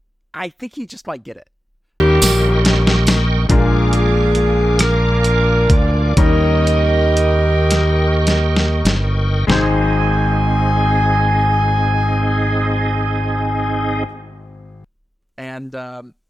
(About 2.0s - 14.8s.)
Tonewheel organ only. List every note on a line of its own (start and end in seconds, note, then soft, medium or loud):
2.00 3.45 A#4 medium
2.00 3.47 D#5 medium
2.00 3.47 G5 medium
2.00 3.47 C#6 medium
3.49 6.14 A#4 medium
3.49 6.14 F5 medium
3.49 6.14 G#5 medium
3.49 6.14 D6 medium
6.17 9.45 A#4 medium
6.17 9.45 D#5 soft
6.17 9.45 G5 soft
6.17 9.45 C#6 medium
9.48 14.04 C4 medium
9.48 14.04 D#4 soft
9.48 14.03 G#4 medium
9.48 14.03 D#5 medium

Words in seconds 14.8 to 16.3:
And um,